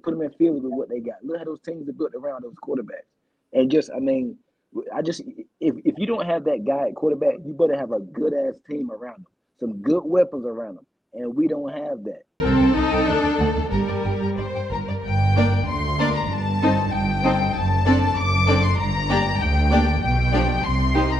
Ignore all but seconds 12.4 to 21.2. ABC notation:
X:1
M:2/4
L:1/16
Q:1/4=96
K:Gm
V:1 name="Violin section"
g c e g A d ^f A | b d g b d g b d | g4 c'3 b | a4 g4 |
a4 d'3 c' | b4 g4 | g4 c'3 b |]
V:2 name="Violin section"
A8 | B4 c2 B2 | z2 [Bd] z3 [Bd] z | z2 [Ac] z3 [Ac] z |
z2 [Ad] z3 [Ad] z | z2 [Gd] z3 [Gd] z | z2 [Gd] z3 [Gc] z |]
V:3 name="Viola section"
C2 E2 D2 A,2 | G,4 z4 | z2 [B,D] z3 [B,D] z | z2 [CE] z3 [CE] z |
z2 [CD] z3 [CD] z | z2 [B,D] z3 [B,D] z | z2 [F,D] z3 [E,E] z |]
V:4 name="Cello section" clef=bass
C,, C,, C,, C,, D,, D,, D,, D,, | G,, G,, G,, G,, G,, G,, G,, G,, | G,,3 z D,,3 z | G,,3 z G,,3 z |
^F,,3 z F,,3 z | G,,3 z D,,3 z | =B,,3 z C,3 z |]
V:5 name="Double bass section" clef=bass
C,, z C,, z D,, z D,, z | G,,, z G,,, z G,,, z G,,, z | G,,,4 D,,4 | G,,,4 G,,,4 |
^F,,,4 F,,,4 | G,,,4 D,,4 | =B,,,4 C,,4 |]